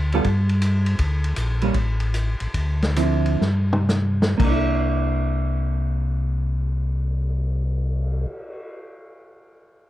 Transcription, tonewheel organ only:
0.00 0.22 D2 medium
0.25 0.96 G2 medium
0.99 1.34 D2 medium
1.37 1.72 A#1 medium
1.74 2.36 A1 medium
2.41 2.48 A1 soft
2.54 3.37 D2 medium
3.41 4.35 G2 medium
4.40 8.26 C2 medium

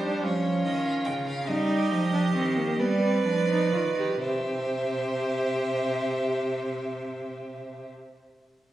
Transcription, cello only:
0.00 0.26 G3 medium
0.24 0.65 F3 medium
0.65 1.08 D#3 medium
1.06 1.50 C#3 medium
1.49 1.92 G3 medium
1.91 2.34 F3 medium
2.35 2.79 D#3 medium
2.80 3.25 G3 medium
3.25 3.74 F3 medium
3.72 4.20 D#3 medium
4.21 7.90 C3 medium

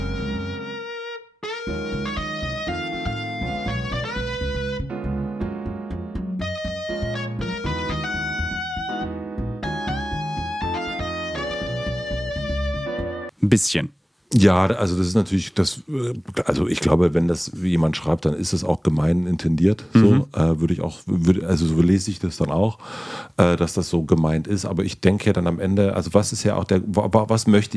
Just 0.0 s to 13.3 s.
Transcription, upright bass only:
0.00 0.13 F#1 medium
0.20 0.29 C#2 medium
0.32 0.51 F#2 medium
1.67 1.77 D#2 medium
1.92 2.03 C#2 medium
2.17 2.36 D#3 medium
2.42 2.52 C2 medium
2.67 2.77 F2 medium
2.93 muted upright bass stroke soft
3.06 3.43 A2 medium
3.41 3.52 C#2 medium
3.54 muted upright bass stroke soft
3.66 3.86 B1 medium
3.91 4.02 B1 loud
4.16 4.35 B1 medium
4.41 4.51 C#2 medium
4.54 4.74 C#2 medium
4.79 4.88 C#3 medium
5.04 5.23 C#2 medium
5.41 5.51 F#2 loud
5.66 5.76 F#2 medium
5.91 6.01 F2 medium
6.15 6.34 F#3 loud
6.39 6.50 F#2 medium
6.64 6.75 F#2 medium
6.89 muted upright bass stroke soft
7.02 7.40 A#2 loud
7.39 7.49 F#3 medium
7.53 muted upright bass stroke soft
7.64 7.83 E2 medium
7.89 7.99 D#2 loud
8.14 8.33 D#2 medium
8.39 8.49 E2 medium
8.51 8.71 E2 medium
8.76 8.86 E3 medium
9.01 9.21 E2 medium
9.38 9.48 A#1 medium
9.63 9.73 D#2 medium
9.87 9.98 C#2 medium
10.12 10.31 D#3 medium
10.37 10.47 E2 medium
10.62 10.72 F2 medium
10.87 muted upright bass stroke soft
10.99 11.36 F2 medium
11.36 11.46 C#2 medium
11.50 muted upright bass stroke soft
11.62 11.81 B1 medium
11.86 11.96 B1 loud
12.11 12.30 B1 medium
12.36 12.46 C#2 medium
12.49 12.68 C#2 medium
12.74 12.83 C#3 medium
12.99 13.18 F2 medium

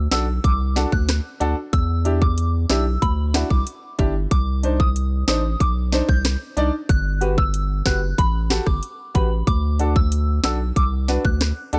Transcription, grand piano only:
0.11 0.25 D4 medium
0.11 0.25 F#4 medium
0.11 0.25 A4 medium
0.76 0.89 D4 medium
0.76 0.89 F#4 medium
0.76 0.90 A4 medium
1.40 1.54 D4 medium
1.40 1.54 F#4 medium
1.40 1.54 A4 loud
2.05 2.18 D4 medium
2.05 2.18 E4 medium
2.05 2.19 G4 medium
2.69 2.83 D4 medium
2.69 2.83 E4 medium
2.69 2.83 G4 medium
3.34 3.47 D4 medium
3.34 3.47 E4 medium
3.34 3.48 F#4 medium
3.98 4.12 D4 medium
3.98 4.12 E4 medium
3.98 4.12 G4 loud
4.63 4.76 D4 medium
4.63 4.77 D#4 medium
4.63 4.77 C5 medium
5.28 5.41 D4 medium
5.28 5.41 D#4 medium
5.28 5.41 C5 medium
5.92 6.05 D4 medium
5.92 6.06 D#4 medium
5.92 6.06 C5 medium
6.57 6.70 D4 medium
6.57 6.70 D#4 medium
6.57 6.70 D5 loud
7.21 7.34 F#4 medium
7.21 7.34 G4 medium
7.21 7.35 B4 medium
7.85 7.99 F#4 medium
7.85 7.99 G4 medium
7.85 7.99 B4 medium
8.50 8.63 F#4 medium
8.50 8.63 G4 medium
8.50 8.64 A4 medium
9.14 9.28 F#4 medium
9.14 9.28 G4 medium
9.14 9.28 B4 medium
9.79 9.92 D4 medium
9.79 9.93 F#4 medium
9.79 9.93 A4 medium
10.44 10.57 D4 medium
10.44 10.57 F#4 medium
10.44 10.57 A4 medium
11.08 11.21 D4 medium
11.08 11.22 F#4 medium
11.08 11.22 B4 medium
11.73 11.79 D4 loud
11.73 11.79 F#4 medium
11.73 11.79 A4 loud

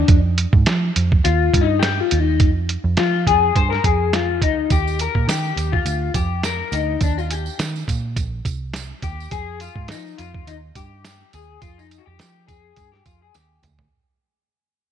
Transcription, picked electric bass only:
0.09 0.45 F2 medium
0.53 0.63 G#2 loud
0.67 0.90 F3 medium
0.96 1.19 F2 medium
1.25 1.48 D#2 medium
1.54 2.00 G2 medium
2.12 2.40 D#2 medium
2.40 2.76 F2 loud
2.84 2.95 F2 medium
2.98 3.28 F3 loud
3.27 3.50 F2 medium
3.55 3.78 G2 medium
3.84 4.42 F2 medium
4.42 4.65 D2 medium
4.71 5.06 D#2 medium
5.15 5.26 A#2 medium
5.28 5.51 D#3 loud
5.56 5.80 D#2 medium
5.86 6.09 D2 medium
6.15 6.61 F2 medium
6.72 6.95 D2 medium
7.02 7.48 D#2 medium
7.59 7.82 D#3 medium
7.88 8.18 A#2 loud
8.17 8.40 A#1 medium
8.45 8.91 C2 medium
9.03 9.26 D#2 loud
9.32 9.68 F2 medium
9.76 9.92 G#2 medium
9.90 10.13 F3 medium
10.19 10.42 F2 medium
10.47 10.70 D#2 medium
10.76 11.22 G2 medium
11.34 11.57 D#2 medium
11.62 11.98 F2 medium
12.07 12.18 F2 loud
12.20 12.50 F3 loud
12.49 12.72 F2 medium
12.77 13.00 G2 medium
13.06 13.29 F2 medium
13.35 13.58 D#2 medium
13.63 13.86 D2 loud

